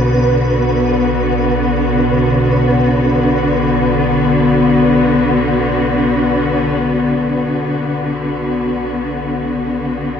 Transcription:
Already playing: synth drone B1 B2, cello section D3 B3 F#4, synth texture B4
7.16 synth drone B1 B2

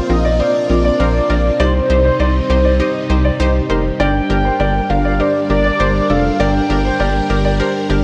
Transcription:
Already playing: string machine A#3 C4 F4, soft synth lead C5
0.10 analog synth bass A#1, synth pluck C4 F4 A#4, soft synth lead D#5
0.25 grand piano D5
0.40 synth pluck C4 F4 A#4, grand piano C5, soft synth lead D5
0.70 analog synth bass A#1, synth pluck C4 F4 A#4
0.85 grand piano D5
1.00 analog synth bass A#1, synth pluck C4 F4 A#4, grand piano C5
1.30 analog synth bass A#1, synth pluck C4 F4 A#4, grand piano D5
1.60 analog synth bass C2, string machine C3 G3 D#4, synth pluck D#4 G4 C5, soft synth lead C5, grand piano D5
1.90 analog synth bass C2, synth pluck D#4 G4 C5
2.05 grand piano C5
2.20 analog synth bass C2, synth pluck D#4 G4 C5, grand piano D5
2.50 analog synth bass C2, synth pluck D#4 G4 C5
2.65 grand piano D5
2.80 synth pluck D#4 G4 D#5, grand piano C5
3.10 analog synth bass C2, synth pluck D#4 G4 C5
3.25 grand piano D5
3.40 analog synth bass C2, synth pluck D#4 G4 C5, grand piano C5
3.70 analog synth bass F1, synth pluck D#4 G4 C5, grand piano A#4
4.00 analog synth bass G1, string machine D4 A#4, synth pluck D4 G4 A#4, grand piano D5, soft synth lead G5
4.30 analog synth bass G1, synth pluck D4 G4 A#4
4.45 grand piano C5
4.60 analog synth bass G1, synth pluck D4 G4 A#4, grand piano D5
4.90 analog synth bass G1, synth pluck D4 G4 A#4, soft synth lead F5
5.05 grand piano D5
5.20 synth pluck D4 G4 A#4, grand piano C5, soft synth lead D5
5.50 analog synth bass G1, synth pluck D4 G4 A#4, soft synth lead D5
5.65 grand piano D5
5.80 analog synth bass G1, synth pluck D4 G4 C5, grand piano C5
6.10 analog synth bass F1, synth pluck D4 G4 A4, grand piano D5, soft synth lead F5
6.40 analog synth bass G1, synth pluck D4 G4 A#4, grand piano D5, soft synth lead G5
6.70 analog synth bass G1, synth pluck D4 G4 A#4
6.85 grand piano C5
7.00 analog synth bass G1, synth pluck D4 G4 A#4, grand piano D5
7.30 analog synth bass G1, synth pluck D4 G4 A#4
7.45 grand piano D5
7.60 synth pluck D4 G4 A#4, grand piano C5
7.90 analog synth bass G1, synth pluck D4 G4 A#4

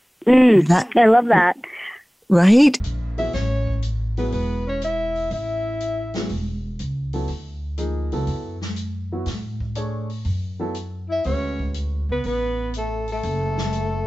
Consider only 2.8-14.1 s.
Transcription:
2.84 upright bass A#1, closed hi-hat
3.18 grand piano F#3 B3 E4 G#4, alto saxophone E4, soprano saxophone E5, open hi-hat
3.33 upright bass A1, alto saxophone C#4, soprano saxophone C#5, snare, open hi-hat
3.67 kick
3.82 closed hi-hat
4.17 grand piano F#3 B3 E4 G#4, alto saxophone B3, soprano saxophone B4, open hi-hat
4.31 upright bass E1, alto saxophone B3, soprano saxophone B4, open hi-hat
4.67 alto saxophone C#4, soprano saxophone C#5
4.81 alto saxophone E4, soprano saxophone E5, closed hi-hat
5.15 open hi-hat
5.31 upright bass A1, alto saxophone E4, soprano saxophone E5, open hi-hat
5.80 closed hi-hat
6.14 grand piano F#3 B3 E4 G#4, snare, open hi-hat
6.29 upright bass E1, open hi-hat
6.79 upright bass C#2, closed hi-hat
7.13 grand piano F#3 B3 E4 A4, open hi-hat
7.28 upright bass D2, open hi-hat
7.78 grand piano F3 A#3 D#4 G#4, closed hi-hat
8.12 upright bass C#2, grand piano F#3 B3 E4 A4, open hi-hat
8.27 upright bass F#2, open hi-hat
8.61 snare
8.76 closed hi-hat
9.12 grand piano F#3 B3 E4 F#4
9.26 upright bass A2, snare, open hi-hat
9.60 kick
9.75 grand piano A3 D4 G#4 C#5, closed hi-hat
10.10 open hi-hat
10.25 upright bass F#2, open hi-hat
10.60 grand piano F#3 B3 E4 A4
10.74 closed hi-hat
11.09 alto saxophone E4, soprano saxophone E5
11.24 upright bass D2, grand piano G#3 C#4 F#4 B4, alto saxophone C#4, soprano saxophone C#5, open hi-hat
11.59 kick
11.74 closed hi-hat
12.09 upright bass C#2, alto saxophone B3, soprano saxophone B4
12.24 upright bass A1, alto saxophone B3, soprano saxophone B4, open hi-hat
12.74 alto saxophone A3, closed hi-hat
12.78 soprano saxophone A4
13.08 open hi-hat
13.12 alto saxophone A3, soprano saxophone A4
13.23 upright bass F#1, open hi-hat
13.58 snare
13.73 closed hi-hat

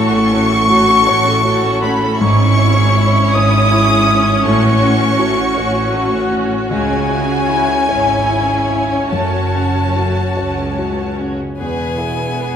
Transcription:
Already playing: double bass section A1, cello section A2, grand piano A2, viola section A3 F#4, violin section A4 C#5 C#6, flute C#6
0.12 viola section C#4 A4, violin section F#4 A4
0.29 violin section A4 C#5
0.33 viola section A3 F#4, grand piano C#4
0.49 viola section C#4 A4, violin section F#4 A4
0.67 viola section A3 F#4, grand piano F#4, violin section A4 C#5
0.86 viola section C#4 A4, violin section F#4 A4
1.05 double bass section A1, cello section A2, viola section A3 F#4, violin section A4 C#5, grand piano C#5
1.26 viola section C#4 A4, violin section F#4 A4
1.44 viola section A3 F#4, grand piano F#4, violin section A4 C#5
1.63 viola section C#4 A4, violin section F#4 A4
1.82 viola section A3 F#4, grand piano C#4, violin section A4 C#5 B5, flute B5
2.01 viola section C#4 A4, violin section F#4 A4
2.19 double bass section G#1, cello section G#2, grand piano G#2, violin section G#3 C#5 C#6, viola section C#4 E4, flute C#6
2.39 violin section C#4
2.58 grand piano C#4, violin section E4
2.75 violin section G#4
2.94 violin section E4, grand piano E4
3.14 violin section C#4
3.33 double bass section G#1, cello section G#2, violin section G#3 D#6, grand piano C#5, flute D#6
3.51 violin section C#4
3.70 violin section E4, grand piano E4
3.87 violin section G#4
4.07 grand piano C#4, violin section E4
4.25 violin section C#4
4.43 double bass section A1, cello section A2, grand piano A2, violin section A3 C#6, viola section F#4, flute C#6
4.61 violin section C#4
4.81 grand piano C#4, violin section F#4
5.00 violin section C#4
5.19 violin section A3, grand piano F#4
5.37 violin section C#4
5.56 double bass section A1, cello section A2, violin section F#4, grand piano C#5
5.75 violin section C#4
5.94 violin section A3, grand piano F#4
6.13 violin section C#4
6.32 grand piano C#4, violin section F#4
6.49 violin section C#4
6.70 grand piano C#2, double bass section C#2, cello section C#3, violin section G#3 C#5 G#5, viola section C#4, flute G#5
6.90 violin section C#4
7.08 grand piano C#4, violin section E4
7.29 violin section G#4
7.49 grand piano E4, violin section E4
7.71 violin section C#4
7.89 double bass section G#1, cello section G#2, violin section G#3, viola section E4, grand piano C#5
8.10 violin section C#4
8.29 violin section E4, grand piano E4
8.50 violin section G#4
8.70 grand piano C#4, violin section E4
8.93 violin section C#4
9.10 double bass section F#1, cello section F#2, grand piano F#2, violin section A3 A5, viola section F#4, flute A5
9.36 violin section C#4
9.55 grand piano C#4, violin section F#4
9.76 violin section C#4
9.96 violin section A3, grand piano F#4
10.16 violin section C#4
10.37 cello section C#2, double bass section C#2, violin section F#4, grand piano C#5
10.59 violin section C#4
10.78 violin section A3, grand piano F#4
10.99 violin section C#4
11.19 grand piano C#4, violin section F#4
11.40 violin section C#4
11.59 double bass section E1, cello section E2, grand piano E2, violin section B3 G#4 B4, viola section B4, violin G#5
11.98 violin section E4, viola section G#4
12.37 violin section G#4, viola section B4

